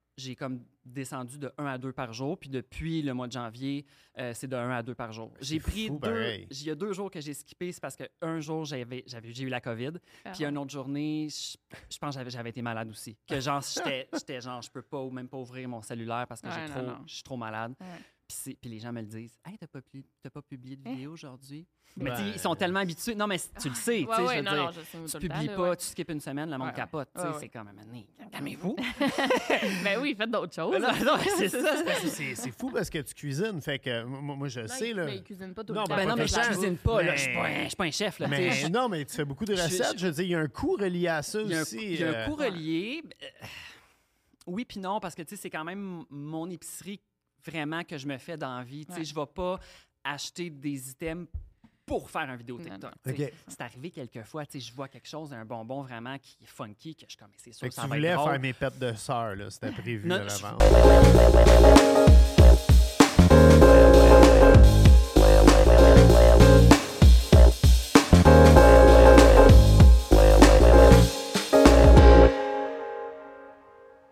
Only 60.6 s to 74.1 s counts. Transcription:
60.71 wobble bass A#1, open hi-hat
60.83 grand piano C#4 G#4 A#4 C5, open hi-hat
61.02 fingered electric bass A#1, snare, open hi-hat
61.14 wobble bass A#1, open hi-hat
61.33 wobble bass A#1, open hi-hat
61.36 open hi-hat
61.42 wobble bass A#1, snare, open hi-hat
61.46 open hi-hat
61.53 open hi-hat
61.57 open hi-hat
61.64 grand piano C#4 G#4 A#4 D#5, open hi-hat
61.76 snare, open hi-hat
61.95 grand piano C#4 G#4 A#4 D#5, open hi-hat
62.07 kick, open hi-hat
62.25 open hi-hat
62.38 wobble bass A#1, kick, open hi-hat
62.58 open hi-hat
62.69 kick, open hi-hat
62.87 open hi-hat
63.00 snare, open hi-hat
63.19 fingered electric bass F2, snare, open hi-hat
63.30 fingered electric bass D#2, grand piano C#4 G#4 A#4 C5, open hi-hat
63.49 snare, open hi-hat
63.61 wobble bass A#1, grand piano C#4 G#4 A#4 C5, open hi-hat
63.79 open hi-hat
63.92 wobble bass A#1, open hi-hat
64.10 grand piano C#4 G#4 A#4 C5, open hi-hat
64.23 snare, open hi-hat
64.41 grand piano C#4 G#4 A#4 C5, open hi-hat
64.54 fingered electric bass G#1, kick
64.63 open hi-hat
64.72 open hi-hat
64.84 kick, open hi-hat
65.03 open hi-hat
65.07 open hi-hat
65.08 open hi-hat
65.10 open hi-hat
65.12 open hi-hat
65.14 wobble bass G#1, open hi-hat
65.16 open hi-hat
65.34 open hi-hat
65.47 snare, open hi-hat
65.65 wobble bass A#1, open hi-hat
65.78 grand piano C#4 G#4 A#4 C5, open hi-hat
65.96 fingered electric bass A#1, snare, open hi-hat
66.09 wobble bass A#1, open hi-hat
66.27 open hi-hat
66.40 fingered electric bass A#1, grand piano C#4 G#4 A#4 C5, snare, open hi-hat
66.58 open hi-hat
66.71 snare, open hi-hat
66.88 open hi-hat
67.02 kick, open hi-hat
67.21 open hi-hat
67.32 wobble bass A#1, kick, open hi-hat
67.52 open hi-hat
67.64 kick, open hi-hat
67.82 open hi-hat
67.94 snare, open hi-hat
68.13 fingered electric bass F2, snare, open hi-hat
68.25 fingered electric bass D#2, grand piano C#4 G#4 A#4 C5, open hi-hat
68.44 snare, open hi-hat
68.56 wobble bass A#1, grand piano C#4 G#4 A#4 C5, open hi-hat
68.75 open hi-hat
68.87 wobble bass A#1, open hi-hat
69.05 grand piano C#4 G#4 A#4 C5, open hi-hat
69.14 snare, open hi-hat
69.19 open hi-hat
69.25 open hi-hat
69.36 grand piano C#4 G#4 A#4 C5, open hi-hat
69.49 fingered electric bass G#1, kick, open hi-hat
69.67 open hi-hat
69.80 kick, open hi-hat
69.99 open hi-hat
70.11 wobble bass G#1, open hi-hat
70.30 open hi-hat
70.42 snare, open hi-hat
70.60 wobble bass A#1, open hi-hat
70.72 grand piano C#4 G#4 A#4 C5, open hi-hat
70.78 open hi-hat
70.83 open hi-hat
70.87 snare, open hi-hat
70.91 fingered electric bass A#1, open hi-hat
70.95 open hi-hat
70.98 open hi-hat
71.01 open hi-hat
71.04 open hi-hat
71.34 snare, open hi-hat
71.53 grand piano C#4 G#4 A#4 D#5, open hi-hat
71.65 wobble bass A#1, snare, open hi-hat
71.83 grand piano C#4 G#4 A#4 D#5, kick, open hi-hat
71.96 wobble bass A#1, grand piano C#4 G#4 A#4 C5, kick, crash

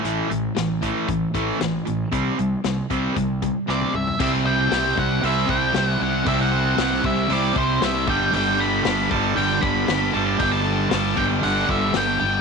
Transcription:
0.03 fingered electric bass A1, distorted electric guitar A2 E3 A3, closed hi-hat
0.30 fingered electric bass A1, distorted electric guitar A2 E3, closed hi-hat
0.55 fingered electric bass A1, distorted electric guitar A2 E3, snare, closed hi-hat
0.81 distorted electric guitar A2 E3 A3, kick, closed hi-hat
1.08 fingered electric bass A1, distorted electric guitar A2 E3, kick, closed hi-hat
1.34 fingered electric bass A1, distorted electric guitar A2 E3 A3, kick, closed hi-hat
1.60 fingered electric bass A1, distorted electric guitar A2 E3, snare, closed hi-hat
1.86 fingered electric bass A1, distorted electric guitar A2 E3, closed hi-hat
2.12 fingered electric bass C2, distorted electric guitar C3 G3 C4, kick, closed hi-hat
2.39 fingered electric bass C2, distorted electric guitar C3 G3, closed hi-hat
2.64 fingered electric bass C2, distorted electric guitar C3 G3, snare, closed hi-hat
2.90 fingered electric bass C2, distorted electric guitar C3 G3 C4, kick, closed hi-hat
3.17 fingered electric bass C2, distorted electric guitar C3 G3, kick, closed hi-hat
3.42 distorted electric guitar C3 G3, kick, closed hi-hat
3.67 fingered electric bass C2, distorted electric guitar C3 G3 C4, lead electric guitar D5, snare
3.82 high tom
3.94 fingered electric bass C2, distorted electric guitar C3 G3, lead electric guitar E5, mid tom
4.07 floor tom
4.20 fingered electric bass C2, distorted electric guitar C3 G3 C4 E4 G4 C5, lead electric guitar E5, kick, crash
4.45 distorted electric guitar C4 E4 G4 C5, lead electric guitar G5
4.71 fingered electric bass C2, distorted electric guitar C4 E4 G4 C5, snare, open hi-hat
4.98 fingered electric bass C2, lead electric guitar F#5, kick
5.23 fingered electric bass C2, distorted electric guitar C3 G3 C4 E4 G4 C5, lead electric guitar E5, open hi-hat
5.49 fingered electric bass C2, distorted electric guitar C4 E4 G4 C5, lead electric guitar G5, kick
5.74 fingered electric bass C2, distorted electric guitar C4 E4 G4 C5, snare, open hi-hat
5.89 lead electric guitar F#5
6.00 fingered electric bass C2, distorted electric guitar C4 E4 G4 C5, lead electric guitar F#5
6.26 fingered electric bass C2, distorted electric guitar C3 G3 C4 E4 G4 C5, lead electric guitar E5, kick, open hi-hat
6.41 lead electric guitar F#5
6.52 distorted electric guitar C4 E4 G4 C5
6.77 fingered electric bass C2, distorted electric guitar C4 E4 G4 C5, lead electric guitar F#5, snare, open hi-hat
7.04 fingered electric bass C2, lead electric guitar E5, kick
7.28 fingered electric bass C2, distorted electric guitar C3 G3 C4 E4 G4 C5, open hi-hat
7.33 lead electric guitar D5
7.55 fingered electric bass C2, distorted electric guitar C4 E4 G4 C5, lead electric guitar C5, kick
7.81 fingered electric bass C2, distorted electric guitar C4 E4 G4 C5, lead electric guitar E5, snare, open hi-hat
8.06 fingered electric bass G1, distorted electric guitar G2 D3 G3 B3 D4 G4, lead electric guitar G5, kick
8.31 fingered electric bass G1, distorted electric guitar G2 D3 G3 B3 D4 G4, lead electric guitar G5, open hi-hat
8.57 distorted electric guitar G3 B3 D4 G4, lead electric guitar B5
8.83 fingered electric bass G1, distorted electric guitar G3 B3 D4 G4, snare, open hi-hat
9.11 fingered electric bass G1, overdriven electric guitar G2 D3 G3, lead electric guitar A5, kick
9.35 fingered electric bass G1, distorted electric guitar G2 D3 G3 B3 D4 G4, lead electric guitar G5, open hi-hat
9.61 fingered electric bass G1, distorted electric guitar G3 B3 D4 G4, lead electric guitar B5, kick
9.87 fingered electric bass G1, distorted electric guitar G3 B3 D4 G4, snare, open hi-hat
10.13 fingered electric bass G1, overdriven electric guitar G2 D3, distorted electric guitar G3 B3 D4 G4, lead electric guitar A5
10.39 fingered electric bass G1, distorted electric guitar G2 D3 G3 B3 D4 G4, lead electric guitar G5, kick, open hi-hat
10.51 lead electric guitar A5
10.64 distorted electric guitar G3 B3 D4 G4
10.90 fingered electric bass G1, distorted electric guitar G3 B3 D4 G4, lead electric guitar A5, snare, open hi-hat
11.16 fingered electric bass G1, overdriven electric guitar G2 D3 G3, lead electric guitar G5, kick
11.41 fingered electric bass G1, distorted electric guitar G2 D3 G3 B3 D4 G4, lead electric guitar F#5, open hi-hat
11.67 fingered electric bass G1, distorted electric guitar G3 B3 D4 G4, lead electric guitar E5, kick
11.93 fingered electric bass G1, distorted electric guitar G3 B3 D4 G4, lead electric guitar G5, snare, open hi-hat
12.19 fingered electric bass G1, distorted electric guitar G3 B3 D4 G4, lead electric guitar G5

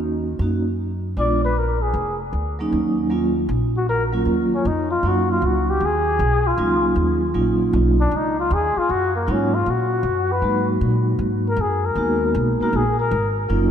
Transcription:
Already playing: upright bass D#2, vibraphone A#3 C#4 D#4 F#4
0.39 upright bass F#2, vibraphone A#3 C#4 D#4 F#4
1.17 upright bass A#1, vibraphone G#3 B3 D4 F4, muted trumpet D5
1.45 muted trumpet B4
1.58 muted trumpet A#4
1.82 muted trumpet G#4
1.94 upright bass F1
2.33 upright bass D2
2.59 vibraphone F#3 A#3 C#4 D#4
2.72 upright bass D#2
3.10 vibraphone F#3 A#3 C#4 F4
3.49 upright bass A#1
3.77 muted trumpet F#4
3.89 muted trumpet A#4
4.12 vibraphone F#3 A#3 C#4 F4
4.25 upright bass D#2
4.55 muted trumpet C#4
4.65 upright bass F2, muted trumpet D#4
4.91 muted trumpet F4
5.03 upright bass F#2, vibraphone F#3 A#3 C#4 D#4 F4
5.08 muted trumpet F#4
5.32 muted trumpet F4
5.42 upright bass C#2
5.46 muted trumpet F#4
5.70 muted trumpet G4
5.80 upright bass D#2
5.85 muted trumpet G#4
6.19 upright bass B1
6.47 muted trumpet F4
6.58 upright bass C#2, vibraphone F#3 A#3 C#4 D#4 F4
6.96 upright bass D#2
7.34 upright bass A#1, vibraphone F#3 A#3 C#4 D#4 F4
7.73 upright bass B1, vibraphone F#3 A#3 C#4 D#4 F4
8.01 muted trumpet D4
8.11 upright bass C#2
8.17 muted trumpet D#4
8.40 muted trumpet F4
8.51 upright bass D#2, muted trumpet G#4
8.77 muted trumpet F4, muted upright bass stroke
8.89 upright bass F#2, muted trumpet F#4
9.16 muted trumpet A#3
9.27 upright bass G#2, vibraphone F#3 A#3 C#4 D#4 F4
9.31 muted trumpet C#4
9.55 muted trumpet F4
9.66 upright bass A#2, muted trumpet F#4
10.03 upright bass F#2
10.32 muted trumpet B4
10.42 upright bass G#2, vibraphone F#3 G#3 A#3 D#4 F#4
10.81 upright bass A#2
11.19 upright bass G#2
11.49 muted trumpet A#4
11.56 upright bass F#2
11.61 muted trumpet G#4
11.86 muted trumpet A#4
11.95 upright bass D#2, vibraphone G#3 A#3 B3 D#4 F#4
12.35 upright bass B1
12.60 vibraphone G#3 A#3 B3 D#4 F#4, muted trumpet A#4, muted upright bass stroke
12.73 upright bass A#1, muted trumpet G#4
13.00 muted trumpet A#4
13.11 upright bass G#1
13.49 upright bass F#1, vibraphone F#3 A#3 C#4 D#4 F4

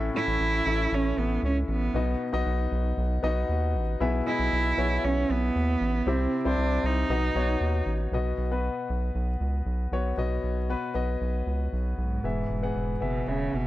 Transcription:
Already playing: analog synth bass A1, grand piano A2
0.15 grand piano C#4 E4 A4 E5, cello E4
0.27 analog synth bass A1
0.40 analog synth bass A1
0.66 analog synth bass A1, grand piano C#4 E4 A4 E5
0.92 analog synth bass A1, cello C#4
1.18 analog synth bass A1, cello B3
1.43 analog synth bass C#2, cello C#4
1.68 analog synth bass A1, cello B3
1.94 analog synth bass B1, grand piano B2 B3 D#4 F#4 D#5
2.33 analog synth bass B1, grand piano B3 D#4 F#4 D#5
2.46 analog synth bass B1
2.72 analog synth bass B1
2.97 analog synth bass B1
3.23 analog synth bass B1, grand piano B3 D#4 F#4 D#5
3.49 analog synth bass D#2
3.75 analog synth bass A1
4.00 analog synth bass B1, grand piano B2 B3 E4 G#4 E5
4.27 grand piano B3 E4 G#4 D#5, cello E4
4.39 analog synth bass B1
4.53 analog synth bass B1
4.78 analog synth bass B1, grand piano B3 E4 G#4 C#5
5.04 analog synth bass B1, cello C#4
5.30 analog synth bass B1, cello B3
5.56 analog synth bass D#2
5.81 analog synth bass A1
6.06 analog synth bass C2, grand piano C3 C4 E4 G4 E5, cello C4
6.45 analog synth bass C2, grand piano C4 E4 G4 C5, cello D4
6.58 analog synth bass C2
6.83 analog synth bass C2, cello D#4
7.09 analog synth bass B1, grand piano B2 B3 D#4 F#4 D#5
7.35 analog synth bass B1, grand piano B3 D#4 F#4 C#5
7.61 analog synth bass D#2
7.86 analog synth bass A1
8.12 analog synth bass B1, grand piano B2 B3 F#4 D#5
8.38 analog synth bass B1
8.51 grand piano B3 F#4 B4
8.90 analog synth bass B1
9.15 analog synth bass B1
9.40 analog synth bass C#2
9.66 analog synth bass B1
9.92 analog synth bass B1, grand piano B3 F#4 C#5
10.17 analog synth bass B1, grand piano B2 B3 F#4 D#5
10.43 analog synth bass B1
10.70 grand piano B3 F#4 B4
10.94 analog synth bass B1, grand piano B3 F#4 D#5
11.21 analog synth bass B1
11.47 analog synth bass C#2
11.73 analog synth bass B1
11.98 analog synth bass B1, cello G#2
12.24 analog synth bass E1, grand piano E3 B3 G#4 E5
12.49 analog synth bass E1
12.62 grand piano B3 G#4 F#5
12.75 analog synth bass E1
13.01 analog synth bass F#1, cello B2, grand piano B3 G#4 E5
13.27 analog synth bass E1, cello C#3, grand piano B3 G#4 E5
13.53 analog synth bass F#1, cello B2

